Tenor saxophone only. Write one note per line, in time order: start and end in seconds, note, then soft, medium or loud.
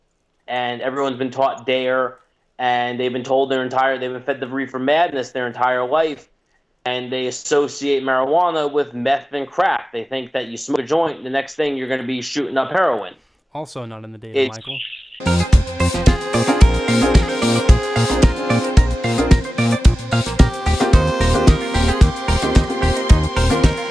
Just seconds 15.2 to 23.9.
16.08 16.62 G#4 loud
16.61 17.14 A#4 loud
17.14 17.24 A#4 loud
17.22 17.30 G#4 loud
17.28 17.70 A#4 loud
17.69 18.25 G#4 loud
18.23 18.64 F4 medium
20.39 20.90 G4 medium
20.94 21.49 C5 loud
21.48 21.90 A#4 loud
21.89 22.04 G#4 medium
22.02 22.83 G4 medium
23.37 23.50 C5 loud
23.50 23.63 A#4 loud
23.64 23.91 A#4 loud